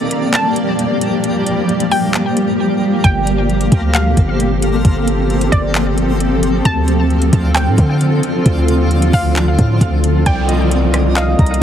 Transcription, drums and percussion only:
0.00 closed hi-hat medium
0.11 closed hi-hat medium
0.34 clap loud
0.34 closed hi-hat medium
0.56 closed hi-hat medium
0.79 closed hi-hat medium
1.01 closed hi-hat medium
1.24 closed hi-hat medium
1.47 closed hi-hat medium
1.69 closed hi-hat soft
1.80 closed hi-hat medium
1.91 open hi-hat medium
2.14 clap loud
2.14 closed hi-hat medium
2.37 closed hi-hat medium
3.04 kick loud
3.04 closed hi-hat medium
3.27 closed hi-hat medium
3.50 closed hi-hat soft
3.61 closed hi-hat medium
3.72 kick loud
3.72 closed hi-hat medium
3.95 clap loud
3.95 closed hi-hat medium
4.17 kick medium
4.17 closed hi-hat medium
4.40 closed hi-hat medium
4.62 closed hi-hat medium
4.85 kick loud
4.85 closed hi-hat medium
5.08 closed hi-hat medium
5.30 closed hi-hat soft
5.41 closed hi-hat medium
5.52 kick loud
5.52 closed hi-hat medium
5.75 clap loud
5.75 closed hi-hat medium
5.98 closed hi-hat medium
6.20 closed hi-hat medium
6.43 closed hi-hat medium
6.65 kick loud
6.65 closed hi-hat medium
6.88 closed hi-hat medium
7.10 closed hi-hat soft
7.22 closed hi-hat medium
7.33 kick loud
7.33 closed hi-hat medium
7.56 clap loud
7.56 closed hi-hat medium
7.78 kick loud
7.78 closed hi-hat medium
8.01 closed hi-hat medium
8.23 closed hi-hat medium
8.46 kick loud
8.46 closed hi-hat medium
8.68 closed hi-hat medium
8.91 closed hi-hat soft
9.02 closed hi-hat medium
9.13 kick loud
9.13 open hi-hat medium
9.36 clap loud
9.36 closed hi-hat medium
9.59 kick medium
9.59 closed hi-hat medium
9.81 kick medium
9.81 closed hi-hat medium
10.04 closed hi-hat medium
10.26 kick loud
10.26 closed hi-hat medium
10.49 closed hi-hat medium
10.71 closed hi-hat medium
10.94 cross-stick loud
10.94 closed hi-hat medium
11.16 clap loud
11.16 closed hi-hat medium
11.39 kick medium
11.39 closed hi-hat soft
11.46 closed hi-hat medium
11.54 closed hi-hat medium

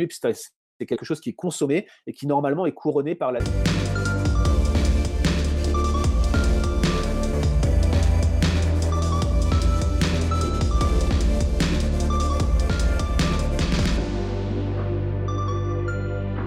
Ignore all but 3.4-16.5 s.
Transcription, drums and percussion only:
3.46 kick medium
3.46 closed hi-hat medium
3.66 snare loud
3.66 closed hi-hat medium
3.86 closed hi-hat medium
4.05 closed hi-hat medium
4.25 kick loud
4.25 open hi-hat loud
4.45 kick loud
4.45 closed hi-hat medium
4.65 closed hi-hat medium
4.75 kick loud
4.75 snare soft
4.85 closed hi-hat medium
5.05 kick medium
5.05 closed hi-hat medium
5.25 snare loud
5.25 closed hi-hat medium
5.44 closed hi-hat medium
5.64 closed hi-hat medium
5.84 open hi-hat medium
6.04 kick loud
6.04 closed hi-hat medium
6.24 closed hi-hat medium
6.34 kick loud
6.34 snare soft
6.44 closed hi-hat medium
6.64 kick medium
6.64 closed hi-hat medium
6.83 snare loud
6.83 closed hi-hat medium
7.03 closed hi-hat medium
7.23 closed hi-hat medium
7.43 kick loud
7.43 open hi-hat medium
7.63 kick loud
7.63 closed hi-hat medium
7.83 closed hi-hat medium
7.93 kick loud
7.93 snare soft
8.03 closed hi-hat medium
8.23 kick medium
8.23 closed hi-hat medium
8.42 snare loud
8.42 closed hi-hat medium
8.62 closed hi-hat medium
8.82 closed hi-hat medium
9.02 open hi-hat loud
9.22 kick loud
9.22 closed hi-hat medium
9.42 closed hi-hat medium
9.52 kick loud
9.52 snare soft
9.62 closed hi-hat medium
9.81 kick medium
9.81 closed hi-hat medium
10.01 snare loud
10.01 closed hi-hat medium
10.21 closed hi-hat medium
10.41 closed hi-hat medium
10.61 kick loud
10.61 open hi-hat loud
10.81 kick loud
10.81 closed hi-hat medium
11.01 closed hi-hat medium
11.11 kick loud
11.11 snare soft
11.21 closed hi-hat medium
11.40 kick medium
11.40 closed hi-hat medium
11.60 snare loud
11.60 closed hi-hat medium
11.80 closed hi-hat medium
12.00 closed hi-hat medium
12.20 open hi-hat loud
12.40 kick loud
12.40 closed hi-hat medium
12.60 closed hi-hat medium
12.70 kick loud
12.70 snare soft
12.79 closed hi-hat medium
12.99 kick medium
12.99 closed hi-hat medium
13.19 snare loud
13.19 closed hi-hat medium
13.39 closed hi-hat medium
13.59 kick medium
13.59 snare medium
13.59 closed hi-hat medium
13.72 snare medium
13.79 kick loud
13.79 open hi-hat loud
13.86 snare loud
14.78 clap medium
16.37 clap medium

